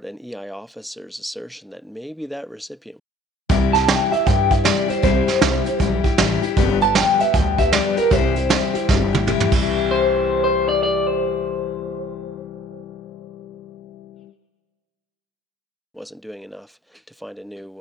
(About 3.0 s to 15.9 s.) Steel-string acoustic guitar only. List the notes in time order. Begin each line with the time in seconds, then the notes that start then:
3.49 C3 E3 G3 E4 G4
3.73 G3 E4 G4
3.87 C3 E3 G3 E4 G4
4.11 G3 E4 G4
4.26 E3 G3 E4 G4
4.50 G3 E4 G4
4.64 C3 E3 G3 E4 G4
4.88 G3 E4 G4
5.02 C3 E3 G3 E4 G4
5.27 G3 E4 G4
5.40 C3 E3 G3 E4 G4
5.65 G3 E4 G4
5.79 E3 G3 E4 G4
6.04 G3 E4 G4
6.18 C3 E3 G3 E4 G4
6.42 G3 E4 G4
6.56 G2 D3 F3 G3 B3 G4
6.80 F3 G3 B3 G4
6.95 G2 D3 F3 G3 B3 G4
7.19 F3 G3 B3 G4
7.33 F3 G3 B3 G4
7.58 F3 G3 B3 G4
7.72 G2 D3 F3 G3 B3 G4
7.96 F3 G3 B3 G4
8.10 C3 E3 G3 E4 G4
8.34 G3 E4 G4
8.49 C3 E3 G3 E4 G4
8.74 G3 E4 G4
8.88 E3 G3 E4 G4
9.13 G3 E4 G4
9.26 C3 E3 G3 E4 G4
9.47 C3
9.52 E3 G3
9.59 E4 G4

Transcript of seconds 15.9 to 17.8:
wasn't doing enough to find a new